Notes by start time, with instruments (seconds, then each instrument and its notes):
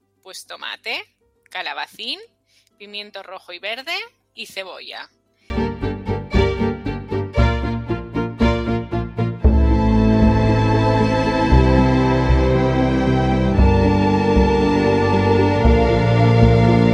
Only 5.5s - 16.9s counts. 5.55 double bass section G1, cello section G2, viola section A#3 G4, synth arpeggio sound A#3, violin section A4 A#4
5.82 double bass section G1, cello section G2, viola section A#3 G4, synth arpeggio sound D4, violin section G4 A4
6.06 double bass section G1, cello section G2, synth arpeggio sound A#3, viola section A#3 G4, violin section A4 A#4
6.33 double bass section G1, cello section G2, synth arpeggio sound G3, viola section A#3 G4, violin section A#4 D5, taiko
6.58 double bass section G1, cello section G2, synth arpeggio sound A#3, viola section A#3 G4, violin section A4 A#4
6.85 double bass section G1, cello section G2, viola section A#3 G4, synth arpeggio sound D4, violin section G4 A4
7.10 double bass section G1, cello section G2, viola section A#3 G4, synth arpeggio sound G4, violin section A4 A#4
7.37 double bass section A#1, cello section A#2, synth arpeggio sound A#3, viola section A#3 F4, violin section A#4 D5, taiko
7.62 double bass section A#1, cello section A#2, viola section A#3 F4, synth arpeggio sound D4, violin section F4 A#4
7.88 double bass section A#1, cello section A#2, viola section A#3 F4, violin section D4 F4, synth arpeggio sound F4
8.14 double bass section A#1, cello section A#2, viola section A#3 F4, synth arpeggio sound D4, violin section F4 A#4
8.40 double bass section A#1, cello section A#2, synth arpeggio sound A#3, viola section A#3 F4, violin section A#4 D5, taiko
8.66 double bass section A#1, cello section A#2, viola section A#3 F4, synth arpeggio sound D4, violin section F4 A#4
8.92 double bass section A#1, cello section A#2, viola section A#3 F4, violin section D4 F4, synth arpeggio sound F4
9.18 double bass section A#1, cello section A#2, viola section A#3 F4, violin section F4 A#4, synth arpeggio sound A#4
9.43 tuba A1, double bass section A1, cello section A2, trombone section E3 A3, synth arpeggio sound A3, french horn section C4 E4, viola section E4, violin section C5 A5, taiko, sub drop
9.71 synth arpeggio sound E4
10.22 synth arpeggio sound A3, taiko
10.48 synth arpeggio sound E4
10.74 synth arpeggio sound A4
11.00 synth arpeggio sound A3
11.27 synth arpeggio sound A4
11.51 double bass section C2, tuba C2, cello section C3, synth arpeggio sound C3, trombone section G3, french horn section G4, taiko
11.78 synth arpeggio sound G3
12.29 synth arpeggio sound C3, taiko
12.55 synth arpeggio sound G3, violin section G5
12.81 synth arpeggio sound C4
13.07 synth arpeggio sound C3
13.32 synth arpeggio sound C4
13.57 double bass section G1, tuba G1, cello section G2, trombone section D3, synth arpeggio sound G3, french horn section A#3 A#4, viola section D4, violin section A#4 A5, taiko
13.85 synth arpeggio sound D4
14.36 synth arpeggio sound G3, taiko
14.62 synth arpeggio sound D4
14.87 synth arpeggio sound G4
15.13 synth arpeggio sound G3
15.38 synth arpeggio sound G4
15.64 double bass section A#1, tuba A#1, cello section A#2, trombone section F3, synth arpeggio sound A#3, french horn section A#4, violin section F5, taiko
15.90 synth arpeggio sound F4
16.42 synth arpeggio sound A#3, taiko
16.68 synth arpeggio sound F4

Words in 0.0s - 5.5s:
Pues tomate, calabacín, pimiento rojo y verde y cebolla.